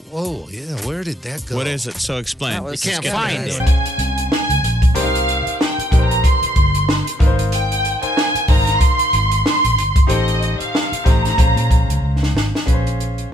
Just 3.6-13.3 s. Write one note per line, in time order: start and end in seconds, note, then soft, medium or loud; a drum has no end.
3.60 4.97 C#4 medium
3.60 4.97 F4 medium
3.60 4.98 G#4 medium
3.60 4.95 C5 loud
3.67 4.30 G#5 medium
3.67 kick loud
3.67 closed hi-hat medium
3.86 closed hi-hat medium
3.98 4.27 C2 loud
3.98 closed hi-hat medium
4.18 closed hi-hat medium
4.32 4.79 G#5 loud
4.32 snare loud
4.49 4.62 C#2 medium
4.49 closed hi-hat medium
4.63 4.92 A#1 medium
4.63 closed hi-hat medium
4.82 kick loud
4.82 closed hi-hat medium
4.94 5.41 C2 loud
4.94 5.02 D4 medium
4.94 5.78 G4 medium
4.94 5.78 A#4 medium
4.94 5.78 C5 loud
4.94 5.56 F5 loud
4.94 closed hi-hat loud
5.01 5.81 D#4 medium
5.15 closed hi-hat medium
5.29 closed hi-hat medium
5.47 muted fingered electric bass stroke soft
5.47 closed hi-hat soft
5.61 6.03 G5 loud
5.61 snare loud
5.78 muted fingered electric bass stroke soft
5.78 closed hi-hat medium
5.91 6.21 A#1 medium
5.91 6.99 D#4 medium
5.91 6.99 G4 medium
5.91 6.99 A#4 medium
5.91 6.00 B4 medium
5.91 kick loud
5.91 closed hi-hat medium
5.98 7.02 C5 medium
6.03 6.24 A#5 loud
6.11 closed hi-hat medium
6.24 7.21 C6 medium
6.24 kick medium
6.24 closed hi-hat medium
6.42 muted fingered electric bass stroke soft
6.42 closed hi-hat medium
6.56 7.02 G1 loud
6.56 kick medium
6.56 closed hi-hat medium
6.75 closed hi-hat medium
6.89 snare loud
7.07 closed hi-hat medium
7.19 7.95 G#1 medium
7.19 7.87 D#4 medium
7.19 7.87 F4 medium
7.19 7.87 A#4 medium
7.19 7.28 B4 medium
7.19 kick loud
7.19 closed hi-hat medium
7.26 7.91 C5 loud
7.39 closed hi-hat medium
7.52 8.00 G5 loud
7.52 closed hi-hat loud
7.72 closed hi-hat medium
7.85 closed hi-hat medium
8.02 8.41 D#4 medium
8.02 8.41 F4 medium
8.02 8.42 A#4 medium
8.02 8.42 C5 medium
8.02 8.50 G#5 loud
8.02 muted fingered electric bass stroke soft
8.02 closed hi-hat soft
8.17 snare loud
8.35 muted fingered electric bass stroke soft
8.35 closed hi-hat medium
8.48 8.77 G#1 medium
8.48 9.56 D#4 medium
8.48 9.56 F4 medium
8.48 9.56 A#4 medium
8.48 9.56 C5 medium
8.48 8.82 A#5 loud
8.48 kick loud
8.48 snare soft
8.48 open hi-hat medium
8.67 snare soft
8.67 closed hi-hat medium
8.80 9.44 C6 loud
8.80 kick loud
8.80 closed hi-hat loud
8.99 closed hi-hat medium
9.13 9.42 G#1 loud
9.13 closed hi-hat medium
9.32 closed hi-hat medium
9.45 9.93 C6 loud
9.45 snare loud
9.64 9.77 A#1 medium
9.64 closed hi-hat medium
9.77 10.06 G1 medium
9.77 closed hi-hat medium
9.96 kick loud
9.96 closed hi-hat medium
10.07 10.55 A1 loud
10.07 10.91 D#4 medium
10.07 10.92 G4 medium
10.07 10.92 A4 medium
10.07 10.92 C5 loud
10.07 10.57 D#5 loud
10.07 closed hi-hat loud
10.28 closed hi-hat medium
10.43 closed hi-hat medium
10.60 11.06 F5 medium
10.60 muted fingered electric bass stroke soft
10.60 closed hi-hat soft
10.75 snare loud
10.92 muted fingered electric bass stroke soft
10.92 closed hi-hat medium
11.04 11.35 A1 medium
11.04 11.38 A3 medium
11.04 11.37 D#4 medium
11.04 11.37 G4 medium
11.04 11.36 C5 medium
11.04 12.03 A#5 medium
11.04 kick loud
11.04 closed hi-hat medium
11.08 snare soft
11.25 snare soft
11.25 closed hi-hat medium
11.37 11.55 A#1 medium
11.37 12.45 C#4 medium
11.37 12.45 F4 medium
11.37 12.46 G#4 medium
11.37 12.45 C5 medium
11.37 kick loud
11.37 closed hi-hat medium
11.56 11.69 A#2 loud
11.56 closed hi-hat medium
11.71 11.87 A#1 medium
11.71 kick medium
11.71 closed hi-hat medium
11.88 12.01 C#2 medium
11.88 closed hi-hat medium
12.02 12.31 C#2 medium
12.23 snare medium
12.34 12.51 G#1 medium
12.34 snare medium
12.55 snare medium
12.65 13.25 A#1 medium
12.65 13.34 C#4 medium
12.65 13.34 F4 medium
12.65 13.34 G#4 medium
12.65 12.74 B4 medium
12.65 kick medium
12.65 closed hi-hat medium
12.73 13.34 C5 medium
12.87 closed hi-hat soft
13.00 closed hi-hat soft
13.18 closed hi-hat soft
13.30 muted fingered electric bass stroke soft